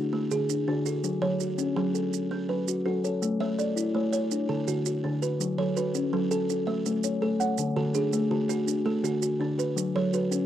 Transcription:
Already playing: D4 E4 F#4
0.13 A3
0.31 D3 G#4, maracas
0.49 D4, maracas
0.68 D3 D4 F#4
0.86 F#4 A4, maracas
1.04 F#3, maracas
1.22 F#3 C#5
1.40 F#4, maracas
1.58 C#4, maracas
1.76 F#3 G#4
1.94 A4, maracas
2.13 maracas
2.31 C#4
2.49 F#3 B4
2.68 F#4, maracas
2.86 F#3 F#4 A4
3.04 A4 C#5, maracas
3.22 A3, maracas
3.40 A3 C#5 E5
3.59 A4 D5, maracas
3.76 E4, maracas
3.95 A3 C#5
4.13 C#5, maracas
4.31 D4, maracas
4.49 D3 A4
4.68 D3 F#4, maracas
4.86 F#4, maracas
5.04 D3 D4
5.22 F#4 B4, maracas
5.41 F#3, maracas
5.58 F#3 A4 C#5
5.77 F#4 B4, maracas
5.95 C#4, maracas
6.13 F#3 A4
6.31 A4, maracas
6.50 A4, maracas
6.67 A3 E5
6.86 A3, maracas
7.04 C#5, maracas
7.22 A3 A4
7.40 C#5 F#5, maracas
7.58 D3, maracas
7.76 D3 F#4 A4
7.95 D4 G#4, maracas
8.13 A3, maracas
8.31 D3 F#4
8.49 F#4, maracas
8.67 D4, maracas
8.86 A3 A4
9.03 D3 F#4, maracas
9.22 F#4, maracas
9.40 D3 D4
9.58 F#4 B4, maracas
9.76 F#3, maracas
9.95 F#3 A4 C#5
10.13 F#4 B4, maracas
10.31 C#4, maracas

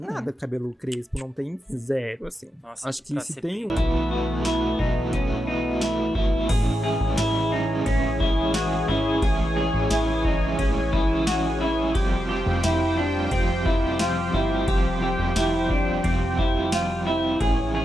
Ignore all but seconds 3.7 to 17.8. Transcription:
Already playing: E3
3.75 B1 B2 E3 A3 B3 E4 F#4, kick, closed hi-hat
3.79 B4
4.09 E4 F#4 B4
4.15 A3
4.43 A3 E4, snare, closed hi-hat
4.47 F#4 B4
4.78 B1 D#4 E4 F#4 B4, kick
4.83 A3
5.12 B2 E3 A3 C#4 E4 F#4 B4, kick, closed hi-hat
5.45 D#4 F#4 B4
5.49 A3 E4
5.80 A3 E4, snare, closed hi-hat
5.84 F#4 B4
6.14 G#1 E4 F#4 B4, kick
6.19 A3
6.48 A1 A2 E3 G#3 C#4 E4 G#4 C#5 G#5, kick, crash, ride
6.82 C#4 E4 G#4
6.88 G#3
7.00 A1
7.16 A1 E3 G#3 C#4 E4, snare, ride, tambourine
7.21 E4
7.50 C#4 D#4 E4
7.56 G#3
7.84 A1 A2 E3 G#3 C#4, kick, ride
7.88 E4
8.18 C#4 E4, kick
8.24 G#3
8.52 E3 G#3 F#4, snare, ride, tambourine
8.56 C#4 E4
8.87 G#1 C#4 E4
8.93 G#3
9.22 A1 A2 E3 G#3 C#4 E4 G#4, kick, ride
9.55 C#4 E4 G#4
9.61 G#3
9.74 A1
9.89 A1 E3 G#3 E4, snare, ride, tambourine
9.93 C#4 E4
10.23 C#4 D#4 E4, kick
10.29 G#3
10.57 A1 A2 E3 G#3 C#4 E4, kick, ride
10.91 C#4 E4, kick
10.96 G#3
11.26 E3 G#3 C#4 F#4, snare, ride, tambourine
11.31 E4
11.59 C#4 E4
11.65 G#3
11.94 F1 F3 G3 C4 F4 G4 C5 G5, kick, ride
12.27 C4 F4 G4
12.33 G3
12.46 F1
12.62 F1 F3 G3 C4 E4, snare, ride, tambourine
12.68 F4
12.96 C4 D4 F4
13.02 G3
13.30 F1 F3 G3 C4, kick, ride
13.35 F4
13.64 C4 E4 F4, kick
13.70 G3
13.98 F3 G3 C4 F4, snare, ride, tambourine
14.04 F4
14.32 G1 C4 E4 F4
14.38 G3
14.66 F1 F3 G3 C4 F4 G4 G5, kick, ride
15.00 C4 F4 G4
15.06 G3
15.19 F1
15.34 F1 F3 G3 E4, snare, ride, tambourine
15.38 C4 F4
15.68 C4 D4 F4, kick
15.74 G3
16.03 F1 F3 G3 C4 F4, kick, ride
16.37 C4 E4 F4, kick
16.42 G3
16.71 F3 G3 C4 F4, snare, ride, tambourine
16.76 F4
17.05 C4 E4 F4
17.10 G3
17.40 A1 A2 E3 G#3 C#4 G#4 C#5 G#5, kick, ride
17.44 E4
17.74 C#4 E4 G#4
17.79 G#3

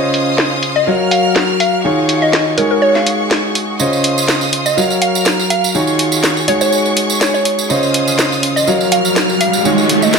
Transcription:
Already playing: C#3 C#4 F4 C5 C#5 D#5 F5 C6 D#6
0.14 open hi-hat
0.38 snare
0.63 open hi-hat
0.76 D#5
0.87 F#3 F#4 A#4 C#5 F5 F6
1.11 F5, open hi-hat
1.36 snare
1.60 F5, open hi-hat
1.84 D#3 D#4 F4 F#4 G#4 C#5 D#5 F5 C#6
2.09 open hi-hat
2.22 D#5
2.33 D#5, snare
2.58 G#3 D#4 F#4 G#4 A#4 C#5 C#6, open hi-hat
2.71 A#4
2.82 C#5
2.95 F5, snare
3.07 open hi-hat
3.31 snare
3.55 open hi-hat
3.80 C#3 C#4 F4 C5 C#5 D#5 F5 C6 D#6, tambourine
3.93 tambourine
4.04 open hi-hat
4.18 tambourine
4.28 snare, tambourine
4.41 tambourine
4.53 open hi-hat
4.66 D#5, tambourine
4.77 F#3 F#4 A#4 C#5 F5 F6, tambourine
4.90 tambourine
5.02 F5, open hi-hat
5.15 tambourine
5.25 snare, tambourine
5.39 tambourine
5.50 F5, open hi-hat
5.64 tambourine
5.75 D#3 D#4 F4 F#4 G#4 C#5 D#5 F5 C#6, tambourine
5.87 tambourine
5.99 open hi-hat
6.12 tambourine
6.24 snare, tambourine
6.37 tambourine
6.48 G#3 D#4 F#4 G#4 C#5, open hi-hat
6.61 C#5, tambourine
6.72 tambourine
6.85 tambourine
6.97 open hi-hat
7.10 tambourine
7.21 C#5, snare, tambourine
7.34 C#5, tambourine
7.45 open hi-hat
7.59 tambourine
7.70 C#3 C#4 F4 C5 C#5 D#5 F5 C6 D#6, tambourine, riser
7.83 tambourine
7.94 open hi-hat
8.07 tambourine
8.19 snare, tambourine
8.32 tambourine
8.43 open hi-hat
8.56 D#5, tambourine
8.67 F#3 F#4 A#4 C#5 F5 F6, tambourine
8.81 tambourine
8.92 F5, open hi-hat
9.05 tambourine
9.16 snare, tambourine
9.29 tambourine
9.41 F5, open hi-hat
9.53 tambourine
9.65 D#3 D#4 F4 F#4 G#4 C#5 D#5 F5 C#6, tambourine
9.78 tambourine
9.89 open hi-hat
10.02 D#5, tambourine
10.13 D#5, snare, tambourine

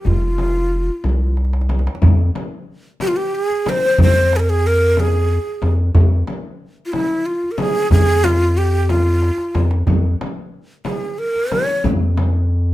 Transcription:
0.05 F1 F4, frame drum, tombak dum
0.38 tombak tek, frame drum
1.04 C2, tombak tek, frame drum
1.37 tombak tek
1.45 tombak ka
1.53 tombak tek
1.61 tombak ka
1.69 tombak tek, frame drum
1.79 tombak ka
1.87 tombak tek
1.95 tombak ka
2.02 F2, frame drum, tombak dum
2.35 tombak tek, frame drum
3.00 G4, tombak tek, frame drum
3.08 F4
3.16 G4
3.35 G#4
3.50 tombak ka
3.66 C5, tombak tek, frame drum
3.98 F2 C5, frame drum, tombak dum
4.33 G#4, tombak tek
4.39 A#4
4.50 G#4
4.67 A#4
4.97 G#4, tombak tek, frame drum
5.47 tombak ka
5.62 F2, tombak tek, frame drum
5.95 F2, tombak dum, frame drum
6.27 tombak tek, frame drum
6.86 F4
6.92 E4, tombak tek, frame drum
7.26 F4
7.44 tombak ka
7.51 A#4
7.58 G#4, tombak tek, frame drum
7.90 F2 G#4, frame drum, tombak dum
8.24 F4, tombak tek, frame drum
8.58 G4, tombak ka
8.89 F4, tombak tek, frame drum
9.22 tombak tek
9.38 tombak ka
9.55 F2, tombak tek, frame drum
9.71 tombak ka
9.87 F2, tombak dum, frame drum
10.21 tombak tek, frame drum
10.85 G#4, tombak tek, frame drum
11.19 A#4
11.36 tombak ka
11.52 C#5, tombak tek, frame drum
11.84 F2, frame drum, tombak dum
12.17 tombak tek, frame drum

